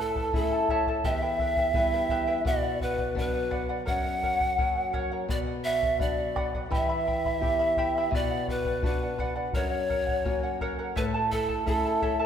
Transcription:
Already playing: A2
0.00 E4 A4 E5 A5
0.16 E4 A4 A5, bombo low
0.33 A3 C#4 E4 A4 E5 A5, bombo low
0.52 E4 A4 A5
0.69 E4 A4 C#5 E5 A5, bombo low
0.87 E4 A4 C#5 E5 A5, bombo low
1.04 E2 E4 G4 B4 D#5 E5 G5, bombo low
1.16 E5
1.22 E4 B4 G5
1.39 E4 B4 E5 G5, bombo low
1.57 E4 B4 G5, bombo low
1.74 G3 B3 E4 B4 E5 G5, bombo low
1.93 E4 B4 G5
2.09 E4 G4 B4 E5 G5, bombo low
2.27 E4 G4 B4 E5 G5
2.45 B2 B4 D5 F#5, bombo low
2.63 D5 F#5
2.81 B4 D5 F#5, bombo low
2.98 D5 F#5, bombo low
3.15 F#3 B3 D4 B4 D5 F#5, bombo low
3.34 D5 F#5
3.51 B4 D5 F#5, bombo low
3.69 B4 D5 F#5
3.86 F#2 A#4 C#5 F#5, bombo low
4.05 C#5 F#5
4.23 A#4 C#5 F#5, bombo low
4.41 C#5 F#5, bombo low
4.58 F#3 A#3 C#4 A#4 C#5 F#5, bombo low
4.76 C#5 F#5
4.93 A#4 C#5 F#5, bombo low
5.12 A#4 C#5 F#5
5.29 B2 B4 D5 F#5, bombo low
5.47 D5 F#5
5.64 B4 D5 E5 F#5
5.82 D5 F#5, bombo low
5.99 F#3 B3 D4 B4 D5 F#5, bombo low
6.18 D5 F#5
6.36 B4 D5 F#5, bombo rim, bombo low
6.54 B4 D5 F#5, bombo low
6.70 E3 E4 G4 E5 G5 B5, bombo low
6.75 E5
6.89 E4 E5 B5
7.07 E4 E5 G5 B5, bombo low
7.25 E4 E5 B5, bombo low
7.40 B3 E4 G4 E5 G5 B5, bombo low
7.59 E4 E5 B5
7.77 E4 G4 E5 G5 B5, bombo low
7.97 E4 G4 E5 G5 B5
8.11 B2 B4 D5, bombo low
8.15 D5 F#5
8.31 D5 F#5
8.48 B4 D5 F#5, bombo low
8.65 D5 F#5, bombo low
8.83 B3 D4 F#4 B4 D5, bombo low
8.87 F#5
9.02 D5 F#5
9.19 B4 D5 F#5, bombo low
9.36 B4 D5 F#5
9.53 F#2 A#4 C#5 F#5, bombo low
9.70 C#5 F#5
9.90 A#4 C#5 F#5, bombo low
10.07 C#5 F#5, bombo low
10.25 A#3 C#4 F#4 A#4 C#5 F#5, bombo low
10.43 C#5 F#5
10.61 A#4 C#5 F#5, bombo low
10.79 A#4 C#5 F#5
10.96 A2 E4 A4 B4 C#5 E5 A5, bombo low
11.14 E4 A4 A5
11.31 E4 A4 E5 A5, bombo low
11.48 E4 A4 A5, bombo low
11.66 A3 C#4 E4 A4 E5 A5, bombo low
11.85 E4 A4 A5
12.02 E4 A4 C#5 E5 A5, bombo low
12.19 E4 A4 C#5 E5 A5

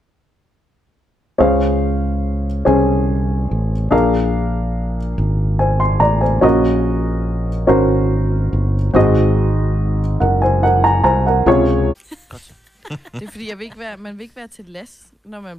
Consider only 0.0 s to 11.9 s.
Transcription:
1.38 C#2 C#3 C#4 G#4 C5 F5
2.65 C2 C#4 G#4 C5 G#5
3.51 A1
3.91 A#1 A#2 D4 G#4 A#4 F5
5.18 G#1
5.59 C5 G#5
5.80 C6
6.00 A1 D5 A#5
6.21 C5 G#5
6.41 A#1 A#2 C#4 F#4 A#4 D#5
7.67 G#1 C#4 F#4 A#4 C5
8.53 G1
8.94 G#1 G#2 C4 F#4 G#4 D#5
10.20 F#1 A#4 F#5
10.42 C5 G#5
10.63 A#4 F#5
10.84 G#5 A#5
11.04 C2 C5 G#5 A#5
11.27 A#4 F#5
11.46 C#2 C3 C#3 F4 G#4 C#5

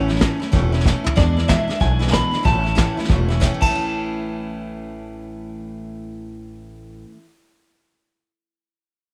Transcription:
Already playing: A1 C#4
0.08 A3 C#4 E4, snare
0.16 E3, snare
0.21 A3 C#4 E4, kick, snare, hi-hat pedal
0.40 A3 C#4 E4, muted upright bass stroke, snare
0.52 E1 A2 E3 A3 C#4 E4, kick, snare
0.72 A3 C#4 E4, snare
0.80 snare
0.84 E3 A3 C#4 E4, kick, snare, hi-hat pedal
1.04 A3 C#4 E4, muted upright bass stroke, floor tom
1.16 E2 B2 E3 G#3 D4 E4 D5, kick, snare
1.37 E3 G#3 D4 E4, snare
1.48 E2 B2 E3 G#3 D4 E4 E5, kick, snare, hi-hat pedal
1.68 E3 G#3 D4 E4, muted upright bass stroke, snare
1.80 B1 E3 G#3 D4 E4 G#5, kick, snare
1.99 E3 G#3 D4 E4, snare
2.07 E2, snare
2.12 B2 E3 G#3 D4 E4 B5, kick, snare, hi-hat pedal
2.31 E3 G#3 D4 E4, muted upright bass stroke, snare
2.43 A1 A2 E3 A3 C#4 E4 A5, kick, snare
2.64 A3 C#4 E4, snare
2.75 A2 E3 A3 C#4 E4, kick, snare, hi-hat pedal
2.97 A3 C#4 E4, muted upright bass stroke, snare
3.04 snare
3.08 E1 E3 A3 C#4 E4, kick, snare
3.28 A3 C#4 E4, snare
3.40 A2 E3 A3 C#4 E4, kick, snare, hi-hat pedal
3.54 A2
3.61 A1 E3 A5, kick, crash
3.66 A3
3.71 C#4
3.75 E4

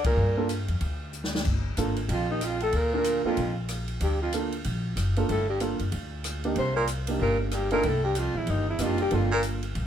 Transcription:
Already playing: D2
0.04 A#2 A#4, kick, ride
0.16 G2
0.37 A#3 D4 F4 A4
0.49 hi-hat pedal, ride
0.68 F2, ride
0.81 D2, kick, ride
1.13 hi-hat pedal
1.24 snare
1.35 snare
1.45 G1, kick, crash
1.77 G#1 A#3 D4 F4 A4, hi-hat pedal, ride
1.96 ride
2.09 A#1 F2 F4, kick, ride
2.29 D#2 D#4
2.41 F2 F4, cross-stick, hi-hat pedal, ride
2.60 A2 A4, ride
2.72 D2 A#2 A#4, kick, ride
2.93 A#3 D4 F4 A#4
3.04 hi-hat pedal, ride
3.24 F2 A#3 D4 F4 A4, muted upright bass stroke
3.37 A#1, kick, ride
3.68 cross-stick, hi-hat pedal, ride
3.88 ride
4.00 D2 G2 G4, kick, ride
4.21 F2 F4
4.33 A#3 D4 F4 A4, hi-hat pedal, ride
4.52 ride
4.64 A#1, kick, ride
4.96 F#1, cross-stick, hi-hat pedal, ride
5.16 A#3 D4 F4 A4, ride
5.29 G1 A2 A4, kick, ride
5.49 G2 G4
5.60 A#3 D4 F4 A4, hi-hat pedal, ride
5.79 F#1, ride
5.92 D2, kick, ride
6.24 cross-stick, hi-hat pedal, ride
6.44 A#3 D4 D#4 G4, ride
6.56 C2 C3 C5, kick, ride
6.76 A#2 A#4
6.87 hi-hat pedal, ride
7.07 A#3 D4 D#4 G4, ride
7.20 G1 A#2 A#4, kick
7.40 D2 D4
7.51 G2 G4, cross-stick, hi-hat pedal, ride
7.71 A#2 A#3 D4 D#4 A4 A#4, ride
7.83 C2 A2, kick, ride
7.87 A4
8.04 G2 G4
8.15 F2 F4, hi-hat pedal, ride
8.34 A#1 E2 E4
8.47 G1 D#2 D#4, kick, ride
8.68 E2 E4
8.79 F#1 F2 A#3 D4 D#4 G4, cross-stick, hi-hat pedal, ride
8.83 F4
8.98 G2 G4, ride
9.11 G1 F2 A#3 D4 F4 A4, kick, ride
9.31 A#2 A#4
9.43 hi-hat pedal, ride
9.63 ride
9.75 A#1, kick, ride

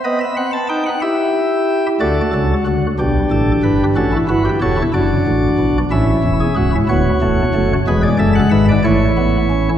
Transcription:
0.04 B3 B4 D#5
0.21 E5
0.37 C4 F#5
0.53 A5
0.69 D#4 G5
0.86 F#5
1.02 E4 G4 E5
2.00 D2 D3 F#4 A4 D5
2.33 C#2 C#3 A4
2.66 D2 D3 F#4
2.99 B1 B2 D4 G4
3.31 A1 A2 A4
3.63 G1 G2 B4
3.96 A1 A2 C#4 F#4 A4
4.12 E4
4.29 G1 G2 E4 F#4 B4
4.45 G4
4.61 E1 E2 F#4 A4 C#5
4.77 E4
4.94 F#1 F#2 D4 F#4 D5
5.27 A1 A2
5.59 B1 B2
5.91 A1 A2 C#4 E4 E5
6.24 E1 E2
6.40 G#4
6.56 C#1 C#2 F#4
6.73 E4
6.89 D1 D2 B3 F#4 C#5
7.22 E1 E2 A3
7.54 F#1 F#2 A3
7.87 E1 E2 G#3 G#4 B4
8.03 D5
8.19 F#1 F#2 A4 E5
8.35 F#5
8.51 G#1 G#2 B4 E5
8.69 D5
8.84 A1 A2 A3 E4 C#5
9.17 B3
9.50 C#4

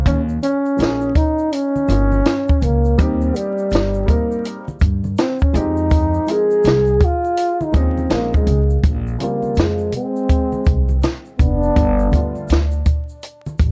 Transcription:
0.06 D#2 C#4, kick, closed hi-hat, shaker
0.29 shaker
0.42 C#4, closed hi-hat, shaker
0.66 shaker
0.77 A#1 F3 A#3 C#4 D#4 G#4, closed hi-hat, shaker
0.83 snare
1.01 shaker
1.15 D#4, kick, closed hi-hat, low conga, shaker
1.38 shaker
1.52 C#4, closed hi-hat, shaker
1.76 high conga, shaker
1.87 G1 F3 A#3 C#4 D#4 F4, closed hi-hat, shaker
2.12 high conga, shaker
2.25 snare, closed hi-hat, shaker
2.48 kick, shaker
2.61 C#2 A#3, closed hi-hat, low conga, shaker
2.85 shaker
2.98 D#2 G3 A#3 C4 D#4 G4, kick, closed hi-hat, shaker
3.21 shaker
3.35 G3, closed hi-hat, shaker
3.58 shaker
3.71 G1, closed hi-hat, shaker
3.75 snare
3.94 shaker
4.06 G3 A#3 C4 D#4, kick, closed hi-hat, low conga, shaker
4.10 A#4
4.31 shaker
4.45 closed hi-hat, shaker
4.68 high conga, shaker
4.80 G2, kick, closed hi-hat, shaker
5.04 high conga, shaker
5.17 C4, snare, closed hi-hat, shaker
5.39 C#4, kick, shaker
5.53 F2 F3 G#3 C4 D#4, closed hi-hat, low conga, shaker
5.57 D#4 G4
5.77 shaker
5.90 kick, closed hi-hat, shaker
6.14 shaker
6.27 F3 G#3 C4 D#4 A#4, closed hi-hat, shaker
6.31 G#4
6.51 shaker
6.63 C2, closed hi-hat, shaker
6.67 snare
6.86 shaker
7.00 kick, closed hi-hat, low conga, shaker
7.04 F4
7.24 shaker
7.37 closed hi-hat, shaker
7.61 D#4, high conga, shaker
7.72 D#2 F3 G#3 C4 C#4 D#4, kick, closed hi-hat, shaker
7.78 C4
7.98 high conga, shaker
8.09 A#1 F3 G#3 C4 C#4 D#4, snare, closed hi-hat, shaker
8.14 A#3
8.33 G#3, kick, shaker
8.47 C#2, closed hi-hat, low conga, shaker
8.70 shaker
8.83 A#1, kick, closed hi-hat, shaker
9.07 shaker
9.18 C#3 F3 G3 A#3 C4 F4, closed hi-hat, high conga, shaker
9.43 high conga, shaker
9.55 F2 F3, closed hi-hat, shaker
9.60 G#3, snare
9.78 shaker
9.92 G#3, closed hi-hat, low conga, shaker
9.96 C4
10.16 shaker
10.29 kick, closed hi-hat, shaker
10.52 high conga, shaker
10.65 C2, kick, closed hi-hat, shaker
10.89 high conga, shaker
11.02 snare, closed hi-hat, low conga, shaker
11.25 shaker
11.39 F1 B3 D4, kick, closed hi-hat, low conga, shaker
11.63 shaker
11.76 G1, kick, closed hi-hat, shaker
11.99 shaker
12.11 D3 G3 A3 B3, kick, closed hi-hat, high conga, shaker
12.15 F4
12.35 high conga, shaker
12.48 D2, closed hi-hat, shaker
12.52 snare
12.71 shaker
12.86 kick, closed hi-hat, low conga, shaker
13.09 shaker
13.23 closed hi-hat, shaker
13.46 high conga, shaker
13.58 A1, kick, closed hi-hat, shaker

